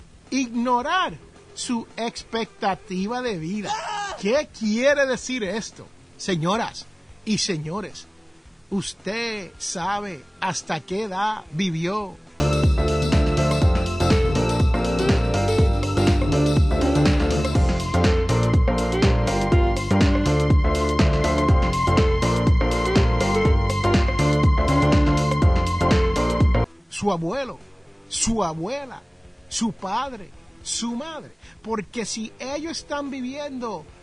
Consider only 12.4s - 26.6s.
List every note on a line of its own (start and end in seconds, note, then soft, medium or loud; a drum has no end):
12.40 12.75 D2 loud
12.40 12.56 D3 medium
12.40 12.56 D4 medium
12.40 14.76 D4 medium
12.40 12.56 F4 medium
12.40 12.88 G4 medium
12.40 12.56 A4 medium
12.40 12.56 C5 medium
12.40 12.56 D5 medium
12.40 17.56 E6 medium
12.52 13.92 F4 medium
12.52 closed hi-hat medium
12.52 tambourine medium
12.63 kick loud
12.63 closed hi-hat medium
12.63 tambourine medium
12.77 13.10 D2 medium
12.77 13.03 D3 medium
12.77 13.03 D4 medium
12.77 13.03 F4 medium
12.77 13.03 A4 medium
12.77 13.03 C5 medium
12.77 13.62 E5 medium
12.77 13.03 E5 medium
12.77 tambourine soft
12.88 open hi-hat loud
12.95 13.92 C6 medium
13.02 closed hi-hat medium
13.02 tambourine medium
13.02 high conga medium
13.12 13.35 D2 loud
13.12 13.34 D3 medium
13.12 13.34 D4 medium
13.12 13.34 F4 medium
13.12 13.34 A4 medium
13.12 13.34 C5 medium
13.12 13.34 E5 loud
13.12 kick loud
13.12 snare loud
13.12 closed hi-hat medium
13.12 tambourine medium
13.26 snare soft
13.26 tambourine soft
13.37 13.60 D2 medium
13.37 13.55 F3 medium
13.37 13.55 D4 medium
13.37 13.55 F4 medium
13.37 13.55 A4 medium
13.37 13.55 C5 medium
13.37 13.55 E5 loud
13.37 open hi-hat loud
13.51 cross-stick medium
13.51 closed hi-hat medium
13.51 tambourine medium
13.61 13.98 F1 loud
13.61 13.79 F3 medium
13.61 13.79 D4 medium
13.61 13.79 G4 medium
13.61 13.79 A4 medium
13.61 13.79 C5 medium
13.61 13.79 F5 medium
13.61 kick loud
13.61 closed hi-hat medium
13.61 tambourine medium
13.75 snare soft
13.75 tambourine soft
13.84 14.76 G4 medium
13.84 open hi-hat loud
13.96 14.76 F5 medium
13.96 15.34 A5 medium
14.00 14.33 F1 medium
14.00 14.15 F3 medium
14.00 14.15 D4 medium
14.00 14.15 G4 medium
14.00 14.15 A4 medium
14.00 14.15 C5 medium
14.00 14.15 F5 loud
14.00 closed hi-hat medium
14.00 tambourine medium
14.10 14.30 A4 medium
14.10 kick loud
14.10 snare loud
14.10 closed hi-hat medium
14.10 tambourine medium
14.24 tambourine soft
14.24 high conga medium
14.35 14.71 A#1 medium
14.35 14.53 A#2 medium
14.35 15.75 C4 medium
14.35 14.53 D4 medium
14.35 14.53 A4 medium
14.35 14.53 A#4 medium
14.35 14.53 C5 medium
14.35 14.53 D5 medium
14.35 open hi-hat loud
14.49 closed hi-hat medium
14.49 tambourine medium
14.59 kick loud
14.59 closed hi-hat medium
14.59 tambourine medium
14.63 15.75 A#4 medium
14.74 15.07 A#1 medium
14.74 15.00 A#2 medium
14.74 15.00 D4 medium
14.74 15.00 A4 medium
14.74 15.00 A#4 medium
14.74 15.00 C5 medium
14.74 15.75 D5 medium
14.74 15.00 F5 medium
14.74 cross-stick medium
14.74 tambourine soft
14.85 open hi-hat loud
14.99 15.16 G4 medium
14.99 closed hi-hat medium
14.99 tambourine medium
14.99 high conga medium
15.09 15.32 A#1 loud
15.09 15.31 G3 medium
15.09 15.31 D4 medium
15.09 15.31 A4 medium
15.09 15.31 A#4 medium
15.09 15.31 C5 medium
15.09 15.31 F5 loud
15.09 kick loud
15.09 snare loud
15.09 closed hi-hat medium
15.09 tambourine medium
15.23 tambourine soft
15.34 15.56 G1 loud
15.34 15.51 G3 medium
15.34 17.55 D4 loud
15.34 15.51 D4 medium
15.34 15.51 F4 medium
15.34 15.51 G4 medium
15.34 15.51 A#4 medium
15.34 15.51 F5 loud
15.34 open hi-hat loud
15.48 16.81 G4 medium
15.48 15.65 A4 medium
15.48 closed hi-hat medium
15.48 tambourine medium
15.58 15.94 G1 loud
15.58 15.76 G3 medium
15.58 15.76 D4 medium
15.58 15.76 F4 medium
15.58 15.76 G4 medium
15.58 15.76 A#4 medium
15.58 15.76 F5 medium
15.58 16.32 A#5 medium
15.58 kick loud
15.58 closed hi-hat medium
15.58 tambourine medium
15.65 16.32 F5 medium
15.73 tambourine soft
15.83 cross-stick medium
15.83 open hi-hat loud
15.97 16.30 G1 loud
15.97 16.12 G3 medium
15.97 16.12 D4 medium
15.97 16.14 F4 medium
15.97 16.12 F4 medium
15.97 16.12 G4 medium
15.97 16.12 A#4 medium
15.97 16.12 F5 loud
15.97 closed hi-hat medium
15.97 tambourine medium
16.07 kick loud
16.07 snare loud
16.07 closed hi-hat medium
16.07 tambourine medium
16.21 cross-stick medium
16.21 tambourine soft
16.21 high conga medium
16.32 16.68 D2 medium
16.32 16.50 D3 medium
16.32 16.51 D4 medium
16.32 16.50 D4 medium
16.32 16.50 F4 medium
16.32 16.50 A4 medium
16.32 16.50 C5 medium
16.32 16.50 D5 medium
16.32 open hi-hat loud
16.46 17.55 F4 medium
16.46 closed hi-hat medium
16.46 tambourine medium
16.56 kick loud
16.56 closed hi-hat medium
16.56 tambourine medium
16.66 17.55 C6 medium
16.70 16.79 D2 medium
16.70 16.79 D3 medium
16.70 16.79 D4 medium
16.70 16.79 F4 medium
16.70 16.79 A4 medium
16.70 16.79 C5 medium
16.70 16.79 E5 medium
16.70 tambourine soft
16.81 16.93 D2 loud
16.81 16.92 D3 medium
16.81 17.30 D4 loud
16.81 16.92 D4 medium
16.81 16.92 F4 medium
16.81 16.92 A4 medium
16.81 16.92 C5 medium
16.81 17.55 E5 medium
16.81 16.92 G5 medium
16.81 open hi-hat loud
16.95 17.17 D2 medium
16.95 17.11 D3 loud
16.95 17.11 D4 medium
16.95 17.11 F4 medium
16.95 17.11 A4 medium
16.95 17.11 C5 medium
16.95 17.11 G5 loud
16.95 closed hi-hat medium
16.95 tambourine medium
16.95 high conga medium
17.05 kick loud
17.05 snare loud
17.05 closed hi-hat medium
17.05 tambourine medium
17.20 17.53 D2 loud
17.20 17.35 D3 medium
17.20 17.35 D4 medium
17.20 17.35 F4 medium
17.20 17.35 A4 medium
17.20 17.35 C5 medium
17.20 17.35 F5 loud
17.20 snare soft
17.20 tambourine soft
17.30 open hi-hat loud
17.30 high conga medium
17.44 cross-stick medium
17.44 closed hi-hat medium
17.44 tambourine medium
17.55 17.91 F1 loud
17.55 17.73 F3 medium
17.55 17.73 D4 medium
17.55 17.73 G4 medium
17.55 17.73 A4 medium
17.55 17.73 C5 medium
17.55 17.73 F5 medium
17.55 26.64 C6 medium
17.55 kick loud
17.55 closed hi-hat medium
17.55 crash loud
17.55 shaker soft
17.69 snare soft
17.80 open hi-hat loud
17.80 shaker medium
17.94 18.27 F2 medium
17.94 18.09 F3 medium
17.94 18.09 D4 medium
17.94 18.09 G4 medium
17.94 18.09 A4 medium
17.94 18.09 C5 medium
17.94 18.09 F5 loud
17.94 closed hi-hat medium
17.94 shaker soft
18.04 18.23 A4 medium
18.04 kick loud
18.04 snare loud
18.04 closed hi-hat medium
18.04 shaker soft
18.29 18.65 A#1 medium
18.29 18.46 A#2 medium
18.29 18.46 D4 medium
18.29 18.46 A4 medium
18.29 18.46 A#4 medium
18.29 18.46 C5 medium
18.29 18.46 D5 medium
18.29 open hi-hat loud
18.29 shaker medium
18.43 closed hi-hat medium
18.43 shaker soft
18.53 kick loud
18.53 closed hi-hat medium
18.53 shaker soft
18.68 19.01 A#1 loud
18.68 18.93 A#2 medium
18.68 18.93 D4 medium
18.68 18.93 A4 medium
18.68 18.93 A#4 medium
18.68 18.93 C5 medium
18.68 18.93 F5 medium
18.68 cross-stick medium
18.78 open hi-hat loud
18.78 shaker medium
18.92 19.09 G4 medium
18.92 closed hi-hat medium
18.92 shaker soft
19.02 19.25 A#1 loud
19.02 19.24 G3 loud
19.02 19.24 D4 medium
19.02 19.24 A4 medium
19.02 19.24 A#4 medium
19.02 19.24 C5 medium
19.02 19.24 F5 loud
19.02 kick loud
19.02 snare loud
19.02 closed hi-hat medium
19.02 shaker soft
19.27 19.50 G1 medium
19.27 19.45 G3 loud
19.27 19.45 D4 medium
19.27 19.45 F4 medium
19.27 19.45 G4 medium
19.27 19.45 A#4 medium
19.27 19.45 F5 loud
19.27 cross-stick medium
19.27 open hi-hat loud
19.27 shaker medium
19.41 closed hi-hat medium
19.41 shaker soft
19.52 19.88 G1 loud
19.52 19.69 G3 medium
19.52 19.69 D4 medium
19.52 19.69 F4 medium
19.52 19.71 F4 loud
19.52 19.69 G4 medium
19.52 19.69 A#4 medium
19.52 19.69 F5 medium
19.52 kick loud
19.52 closed hi-hat medium
19.52 shaker soft
19.76 cross-stick medium
19.76 open hi-hat loud
19.76 shaker medium
19.90 20.24 G2 loud
19.90 20.06 G3 medium
19.90 20.06 D4 medium
19.90 20.06 F4 medium
19.90 20.06 G4 medium
19.90 20.06 A#4 medium
19.90 20.06 F5 loud
19.90 closed hi-hat medium
19.90 shaker soft
20.01 20.31 D4 loud
20.01 kick loud
20.01 snare loud
20.01 closed hi-hat medium
20.01 shaker soft
20.15 cross-stick medium
20.26 20.61 D2 medium
20.26 20.43 D3 medium
20.26 20.43 D4 medium
20.26 20.43 F4 medium
20.26 20.43 A4 medium
20.26 20.43 C5 medium
20.26 20.43 D5 medium
20.26 open hi-hat loud
20.26 shaker medium
20.40 closed hi-hat medium
20.40 shaker soft
20.50 kick loud
20.50 closed hi-hat medium
20.50 shaker soft
20.64 20.97 D2 medium
20.64 20.90 D3 medium
20.64 20.90 D4 medium
20.64 20.90 F4 medium
20.64 20.90 A4 medium
20.64 20.90 C5 medium
20.64 20.90 E5 medium
20.75 open hi-hat loud
20.75 shaker medium
20.89 closed hi-hat medium
20.89 shaker soft
20.99 21.22 D2 loud
20.99 21.21 D3 loud
20.99 21.21 D4 medium
20.99 21.21 F4 medium
20.99 21.21 A4 medium
20.99 21.21 C5 medium
20.99 21.21 E5 loud
20.99 kick loud
20.99 snare loud
20.99 closed hi-hat medium
20.99 shaker soft
21.13 snare soft
21.24 21.46 D2 medium
21.24 21.41 F3 medium
21.24 21.41 D4 medium
21.24 21.41 F4 medium
21.24 21.41 A4 medium
21.24 21.41 C5 medium
21.24 21.41 E5 loud
21.24 open hi-hat loud
21.24 shaker medium
21.38 cross-stick medium
21.38 closed hi-hat medium
21.38 shaker soft
21.49 21.84 F1 loud
21.49 21.66 F3 medium
21.49 21.66 D4 medium
21.49 21.66 G4 medium
21.49 21.66 A4 medium
21.49 21.66 C5 medium
21.49 21.66 F5 medium
21.49 kick loud
21.49 closed hi-hat medium
21.49 shaker soft
21.62 snare soft
21.73 open hi-hat loud
21.73 shaker medium
21.87 22.20 F1 loud
21.87 22.02 F3 medium
21.87 22.02 D4 medium
21.87 22.02 G4 medium
21.87 22.02 A4 medium
21.87 22.02 C5 medium
21.87 22.02 F5 medium
21.87 closed hi-hat medium
21.87 shaker soft
21.97 22.17 A4 loud
21.97 kick loud
21.97 snare loud
21.97 closed hi-hat medium
21.97 shaker soft
22.22 22.58 A#1 loud
22.22 22.40 A#2 medium
22.22 22.40 D4 medium
22.22 22.40 A4 medium
22.22 22.40 A#4 medium
22.22 22.40 C5 medium
22.22 22.40 D5 medium
22.22 open hi-hat loud
22.22 shaker medium
22.36 closed hi-hat medium
22.36 shaker soft
22.47 kick loud
22.47 closed hi-hat medium
22.47 shaker soft
22.61 22.94 A#1 loud
22.61 22.87 A#2 medium
22.61 22.87 D4 medium
22.61 22.87 A4 medium
22.61 22.87 A#4 medium
22.61 22.87 C5 medium
22.61 22.87 F5 medium
22.61 cross-stick medium
22.71 open hi-hat loud
22.71 shaker medium
22.86 23.02 G4 medium
22.86 closed hi-hat medium
22.86 shaker soft
22.96 23.19 A#1 loud
22.96 23.18 G3 loud
22.96 23.18 D4 medium
22.96 23.18 A4 medium
22.96 23.18 A#4 medium
22.96 23.18 C5 medium
22.96 23.18 F5 loud
22.96 kick loud
22.96 snare loud
22.96 closed hi-hat medium
22.96 shaker soft
23.21 23.43 G1 medium
23.21 23.38 G3 loud
23.21 23.38 D4 medium
23.21 23.38 F4 medium
23.21 23.38 G4 medium
23.21 23.38 A#4 medium
23.21 23.38 F5 loud
23.21 cross-stick medium
23.21 open hi-hat loud
23.21 shaker medium
23.35 23.52 A4 loud
23.35 closed hi-hat medium
23.35 shaker soft
23.45 23.81 G1 loud
23.45 23.63 G3 medium
23.45 23.63 D4 medium
23.45 23.63 F4 medium
23.45 23.63 G4 medium
23.45 23.63 A#4 medium
23.45 23.63 F5 medium
23.45 kick loud
23.45 closed hi-hat medium
23.45 shaker soft
23.70 cross-stick medium
23.70 open hi-hat loud
23.70 shaker medium
23.84 24.17 G1 loud
23.84 23.99 G3 medium
23.84 23.99 D4 medium
23.84 24.01 F4 medium
23.84 23.99 F4 medium
23.84 23.99 G4 medium
23.84 23.99 A#4 medium
23.84 23.99 F5 loud
23.84 closed hi-hat medium
23.84 shaker soft
23.94 kick loud
23.94 snare loud
23.94 closed hi-hat medium
23.94 shaker soft
24.09 cross-stick medium
24.19 24.55 D2 loud
24.19 24.37 D3 medium
24.19 24.37 D4 medium
24.19 24.38 D4 medium
24.19 24.37 F4 medium
24.19 24.37 A4 medium
24.19 24.37 C5 medium
24.19 24.37 D5 medium
24.19 open hi-hat loud
24.19 shaker medium
24.33 closed hi-hat medium
24.33 shaker soft
24.44 kick loud
24.44 closed hi-hat medium
24.44 shaker soft
24.58 24.66 D2 loud
24.58 24.66 D3 medium
24.58 24.66 D4 medium
24.58 24.66 F4 medium
24.58 24.66 A4 medium
24.58 24.66 C5 medium
24.58 24.66 E5 medium
24.68 24.79 D2 loud
24.68 24.79 D3 medium
24.68 24.79 D4 medium
24.68 25.17 D4 loud
24.68 24.79 F4 medium
24.68 24.79 A4 medium
24.68 24.79 C5 medium
24.68 24.79 G5 medium
24.68 open hi-hat loud
24.68 shaker medium
24.82 25.04 D2 loud
24.82 24.97 D3 loud
24.82 24.97 D4 medium
24.82 24.97 F4 medium
24.82 24.97 A4 medium
24.82 24.97 C5 medium
24.82 24.97 G5 loud
24.82 closed hi-hat medium
24.82 shaker soft
24.92 kick loud
24.92 snare loud
24.92 closed hi-hat medium
24.92 shaker soft
25.06 25.40 D2 loud
25.06 25.22 D3 medium
25.06 25.22 D4 medium
25.06 25.22 F4 medium
25.06 25.22 A4 medium
25.06 25.22 C5 medium
25.06 25.22 F5 medium
25.06 snare soft
25.17 open hi-hat loud
25.17 shaker medium
25.31 cross-stick medium
25.31 closed hi-hat medium
25.31 shaker soft
25.42 25.78 F1 loud
25.42 25.59 F3 medium
25.42 25.59 D4 medium
25.42 25.59 G4 medium
25.42 25.59 A4 medium
25.42 25.59 C5 medium
25.42 25.59 F5 medium
25.42 kick loud
25.42 closed hi-hat medium
25.42 shaker soft
25.56 snare soft
25.67 open hi-hat loud
25.67 shaker medium
25.81 26.14 F1 loud
25.81 25.96 F3 medium
25.81 25.96 D4 medium
25.81 25.96 G4 medium
25.81 25.96 A4 medium
25.81 25.96 C5 medium
25.81 25.96 F5 medium
25.81 closed hi-hat soft
25.81 shaker soft
25.91 26.10 A4 medium
25.91 kick loud
25.91 snare loud
25.91 closed hi-hat medium
25.91 shaker soft
26.16 26.52 A#1 medium
26.16 26.33 A#2 medium
26.16 26.33 D4 medium
26.16 26.33 A4 medium
26.16 26.33 A#4 medium
26.16 26.33 C5 medium
26.16 26.33 D5 loud
26.16 open hi-hat loud
26.16 shaker medium
26.30 closed hi-hat medium
26.30 shaker soft
26.40 kick loud
26.40 closed hi-hat medium
26.40 shaker soft
26.54 26.64 A#1 loud
26.54 26.64 A#2 medium
26.54 26.64 D4 medium
26.54 26.64 A4 medium
26.54 26.64 A#4 medium
26.54 26.64 C5 medium
26.54 26.64 F5 medium
26.54 cross-stick medium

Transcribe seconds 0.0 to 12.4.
ignorar su expectativa de vida. ¿Qué quiere decir esto? Señoras y señores, usted sabe hasta qué edad vivió